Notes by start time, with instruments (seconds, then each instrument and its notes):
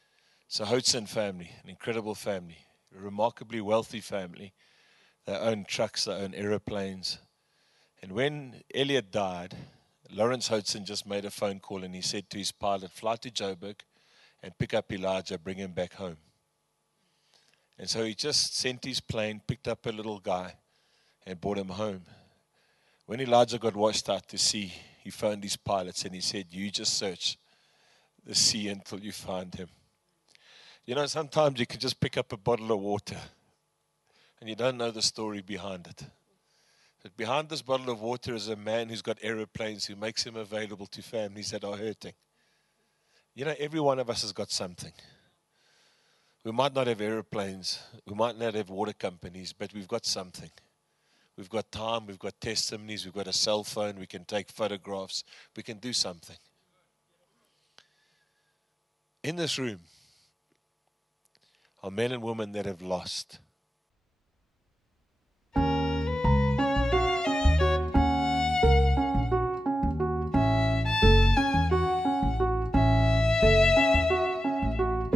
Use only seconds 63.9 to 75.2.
65.56 upright bass D#2, felt piano C#4, violin A#4
66.07 violin B4
66.24 upright bass C#2, felt piano A#5
66.58 felt piano C#4, violin C#5
66.76 upright bass A#1
66.92 felt piano F#4, violin F5
67.25 felt piano C#4, violin D#5
67.44 upright bass D#2
67.59 felt piano F#4, violin C#5
67.94 upright bass D#2, felt piano C#4, violin F#5
68.63 upright bass C#2, felt piano A#4
68.97 felt piano C#4
69.14 upright bass A#1
69.32 felt piano F#4
69.66 felt piano C#4
69.83 upright bass D#2
70.00 felt piano F#4
70.34 upright bass A1, felt piano C#4, violin E5
70.85 violin A5
71.02 upright bass F#1, felt piano A4
71.36 felt piano C#4, violin G#5
71.54 upright bass E2
71.71 felt piano F#4, violin F#5
72.05 felt piano C#4
72.23 upright bass A1
72.40 felt piano F#4
72.74 upright bass A1, felt piano C#4, violin E5
73.42 upright bass F#1, felt piano A4
73.77 felt piano C#4
73.94 upright bass E2
74.10 felt piano F#4
74.44 felt piano C#4
74.62 upright bass A1
74.79 felt piano F#4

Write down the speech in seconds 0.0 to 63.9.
It's a Hodson family, an incredible family, a remarkably wealthy family. They own trucks, they own aeroplanes. And when Elliot died, Lawrence Hodson just made a phone call and he said to his pilot, Fly to Joburg and pick up Elijah, bring him back home. And so he just sent his plane, picked up a little guy, and brought him home. When Elijah got washed out to sea, he found his pilots and he said, You just search the sea until you find him. You know, sometimes you can just pick up a bottle of water and you don't know the story behind it. But behind this bottle of water is a man who's got aeroplanes who makes him available to families that are hurting. You know, every one of us has got something. We might not have aeroplanes, we might not have water companies, but we've got something. We've got time, we've got testimonies, we've got a cell phone, we can take photographs, we can do something. In this room are men and women that have lost